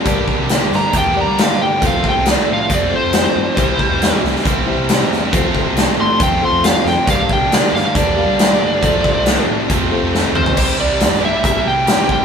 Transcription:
<<
  \new Staff \with { instrumentName = "Lead electric guitar" } { \time 4/4 \key f \major \tempo 4 = 137 r4. bes''8 g''8 bes''8 f''8 g''8 | f''8 g''8 d''8 f''8 d''8 c''4.~ | c''4. r2 r8 | r4. c'''8 g''8 c'''8 f''8 g''8 |
f''8 g''8 d''8 f''8 d''8 d''4.~ | d''4. r2 c''8~ | c''8 d''4 e''8 e''8 g''4 g''8 | }
  \new Staff \with { instrumentName = "Reed electric piano" } { \time 4/4 \key f \major <g' bes' d''>4. r4 <g' bes' d''>4 r8 | <f' a' c''>4. r4 <f' a' c''>4 r8 | <e' g' c''>4. r4 <e' g' c''>4 r8 | <f' a' c''>4. r4 <f' a' c''>4 r8 |
<g' bes' d''>4. r4 <g' bes' f''>4 r8 | <f' a' c''>4. r4 <f' a' c''>4 r8 | r1 | }
  \new Staff \with { instrumentName = "Distorted electric guitar" } { \time 4/4 \key f \major <g bes d' g'>2 <g bes d' g'>2 | <f a c' f'>2 <f a c' f'>2 | <c e g c' e'>2 <c e g c' e'>2 | <f a c' f'>2 <f a c' f'>2 |
<g, d g bes d'>2 <g, d g bes d'>2 | <f, c f a c'>2 <f, c f a c'>2 | <c g c' e' g'>4. <c g c' e' g'>2~ <c g c' e' g'>8 | }
  \new Staff \with { instrumentName = "Overdriven electric guitar" } { \clef bass \time 4/4 \key f \major <g, d g bes d' g'>2 <g, d g bes d' g'>2 | <f, c f a c' f'>2 <f, c f a c' f'>2 | <c e g c' e'>2 <c e g c' e'>2 | <f, c f a c' f'>2 <f, c f a c' f'>2 |
<g, d g bes d' g'>2 <g, d g bes d' g'>2 | <f, c f a c' f'>2 <f, c f a c' f'>2 | <c e g e' g'>4. <c e g e' g'>4. <c e g e' g'>4 | }
  \new Staff \with { instrumentName = "Picked electric bass" } { \clef bass \time 4/4 \key f \major g,8 r16 c8 r16 g,16 r16 e,8. g8. g,8 | f,8 r16 c,8 r16 a,8 f,8 r16 f,8 r16 g,16 r16 | c,8 r16 e,8 r16 c,16 r16 a,,8. c8. e,8 | f,8 r16 c,8 r16 a,8 f,8 r16 f,8 r16 f,16 r16 |
g,8 r16 c8 r16 g,16 r16 e,8. g8. g,8 | f,8 r16 c,8 r16 a,8 f,8 r16 f,8 r16 f,16 r16 | c,8. c,8 g,8 r16 g,16 r16 c8. c,8 r16 | }
  \new DrumStaff \with { instrumentName = "Drums" } \drummode { \time 4/4 <hh bd>8 bd8 <hh sn>8 sn8 <hh bd>4 <hh sn>4 | <hh bd>8 bd8 <hh sn>4 <hh bd>4 <hh sn>4 | <hh bd>8 bd8 <hh sn>8 sn16 sn16 <hh bd>4 <hh sn>8 sn8 | <hh bd>8 bd8 <hh sn>4 <hh bd>4 <hh sn>8 sn8 |
<hh bd>8 bd8 <hh sn>8 sn8 <hh bd>4 <hh sn>4 | <hh bd>8 bd8 <hh sn>4 <hh bd>4 sn8 toml16 tomfh16 | <cymc bd>4 <hh sn>16 sn8. <hh bd>4 <hh sn>8 bd8 | }
>>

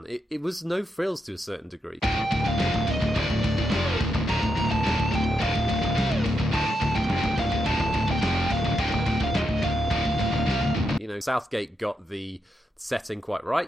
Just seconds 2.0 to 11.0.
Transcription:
<<
  \new Staff \with { instrumentName = "Lead electric guitar" } { \time 4/4 \key d \phrygian \tempo 4 = 107 g''8. f''8. ees''8 d''4. r8 | bes''8. a''8. g''8 f''4. r8 | a''8. g''8. f''8 a''8. g''8. f''8 | g''8. f''16 ees''8 f''2 r8 | }
  \new Staff \with { instrumentName = "Distorted electric guitar" } { \clef bass \time 4/4 \key d \phrygian <d, a,>16 r16 <d, a,>16 <d, a,>16 <f, c>16 <d, a,>16 <d, a,>16 <d, a,>16 <d, a,>16 <d, a,>16 <d, a,>16 <d, a,>16 <f, c f>8 <d, a,>16 <d, a,>16 | <d, a,>16 <d, a,>16 <d, a,>16 <d, a,>16 <ees, bes,>16 <d, a,>16 <d, a,>8 <d, a,>16 <d, a,>16 <d, a,>16 <d, a,>16 <c g>16 <d, a,>16 <d, a,>16 <d, a,>16 | <d, a,>16 r16 <d, a,>16 <d, a,>16 <f, c>16 <d, a,>16 <d, a,>16 <d, a,>16 <d, a,>16 <d, a,>16 <d, a,>16 <d, a,>16 <f, c f>8 <d, a,>16 <d, a,>16 | <d, a,>16 <d, a,>16 <d, a,>16 <d, a,>16 <ees, bes,>16 <d, a,>16 <d, a,>8 <d, a,>16 <d, a,>16 <d, a,>16 <d, a,>16 <c g>16 <d, a,>16 <d, a,>16 <d, a,>16 | }
  \new Staff \with { instrumentName = "Distorted electric guitar" } { \clef bass \time 4/4 \key d \phrygian <d, a,>16 r16 <d, a,>16 <d, a,>16 <f, c>16 <d, a,>16 <d, a,>16 <d, a,>16 <d, a,>16 <d, a,>16 <d, a,>16 <d, a,>16 <f, c f>8 <d, a,>16 <d, a,>16 | <d, a,>16 <d, a,>16 <d, a,>16 <d, a,>16 <ees, bes,>16 <d, a,>16 <d, a,>8 <d, a,>16 <d, a,>16 <d, a,>16 <d, a,>16 <c g>16 <d, a,>16 <d, a,>16 <d, a,>16 | <d, a,>16 r16 <d, a,>16 <d, a,>16 <f, c>16 <d, a,>16 <d, a,>16 <d, a,>16 <d, a,>16 <d, a,>16 <d, a,>16 <d, a,>16 <f, c f>8 <d, a,>16 <d, a,>16 | <d, a,>16 <d, a,>16 <d, a,>16 <d, a,>16 <ees, bes,>16 <d, a,>16 <d, a,>8 <d, a,>16 <d, a,>16 <d, a,>16 <d, a,>16 <c g>16 <d, a,>16 <d, a,>16 <d, a,>16 | }
  \new Staff \with { instrumentName = "Fingered electric bass" } { \clef bass \time 4/4 \key d \phrygian d,,16 r16 d,,16 d,,16 f,,16 d,,16 d,,16 d,,16 d,,16 d,,16 d,,16 d,,16 f,,8 d,,16 d,,16 | d,,16 d,,16 d,,16 d,,16 ees,,16 d,,16 d,,8 d,,16 d,,16 d,,16 d,,16 c,16 d,,16 d,,16 d,,16 | d,,16 r16 d,,16 d,,16 f,,16 d,,16 d,,16 d,,16 d,,16 d,,16 d,,16 d,,16 f,,8 d,,16 d,,16 | d,,16 d,,16 d,,16 d,,16 ees,,16 d,,16 d,,8 d,,16 d,,16 d,,16 d,,16 c,16 d,,16 d,,16 d,,16 | }
  \new DrumStaff \with { instrumentName = "Drums" } \drummode { \time 4/4 <bd cymr>8 <bd cymr>16 bd16 <cymr sn>16 bd16 <bd cymr>16 bd16 <bd cymr>16 bd16 <bd cymr>16 bd16 <cymr sn>8 <bd cymr>16 bd16 | <bd cymr>16 bd16 <bd cymr>16 bd16 <cymr sn>16 bd16 <bd cymr>8 <bd cymr>16 bd16 <bd cymr>16 bd16 <cymr sn>16 bd16 <bd cymr sn>16 bd16 | <cymc bd>8 <bd cymr>16 bd16 <cymr sn>16 bd16 <bd cymr>16 bd16 <bd cymr>16 bd16 <bd cymr>16 bd16 <cymr sn>8 <bd cymr sn>16 bd16 | <bd cymr>16 bd16 <bd cymr>16 bd16 <cymr sn>16 bd16 <bd cymr>8 <bd cymr>16 bd16 <bd cymr>8 sn16 tommh16 toml16 tomfh16 | }
>>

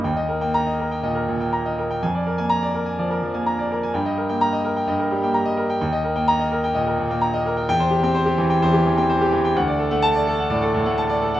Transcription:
<<
  \new Staff \with { instrumentName = "Grand piano" } { \time 4/4 \key ees \major \tempo 4 = 127 << { r4 bes''8 r2 r8 | r4 bes''8 r2 r8 | r4 bes''8 r2 r8 | r4 bes''8 r2 r8 |
\key c \lydian g''8 r2. r8 | r4 a''8 r2 r8 | } \\ { g''16 ees''16 bes'16 g''8 ees''16 bes'16 g''16 ees''16 bes'16 bes,16 g''16 bes''16 ees''16 bes'16 g''16 | aes''16 d''16 bes'16 aes''8 d''16 bes'16 aes''16 d''16 bes'16 f16 aes''16 bes''16 d''16 bes'16 aes''16 | g''16 ees''16 bes'16 g''8 ees''16 bes'16 g''16 ees''16 bes'16 g16 g''16 bes''16 ees''16 bes'16 g''16 | g''16 ees''16 bes'16 g''8 ees''16 bes'16 g''16 ees''16 bes'16 bes,16 g''16 bes''16 ees''16 bes'16 g''16 |
r16 c''16 g'16 g''16 c''16 g'16 e16 g''16 c''16 g'16 e16 g''16 c''16 g'16 e16 g''16 | fis''16 d''16 a'16 fis''8 d''16 a'16 fis''16 d''16 a'16 a,16 fis''16 a''16 d''16 a'16 fis''16 | } >> }
  \new Staff \with { instrumentName = "Grand piano" } { \clef bass \time 4/4 \key ees \major ees,8. bes8 r8. bes,8 r16 bes8 r8. | f,8. bes8 r8. f8 r16 bes8 r8. | g,8. bes8 r8. g,8. bes8 r8. | ees,8. bes8 r8. bes,8 r16 bes8 r8. |
\key c \lydian e,8. c'8 r8. e,8. c'8 r8. | d,8. a8 r8. a,8 r16 a8 r8. | }
>>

